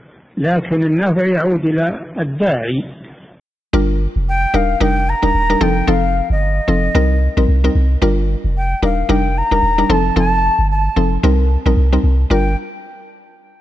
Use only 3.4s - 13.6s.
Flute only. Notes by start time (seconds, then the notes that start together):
4.29 G5
4.56 F5
4.82 G5
5.09 A#5
5.63 G5
5.89 F5
6.32 D#5
8.57 G5
8.84 F5
9.11 G5
9.38 A#5
9.92 A5
10.18 A5
10.71 A5
12.32 G5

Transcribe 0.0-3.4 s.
لكن النفع يعود إلى الداعي.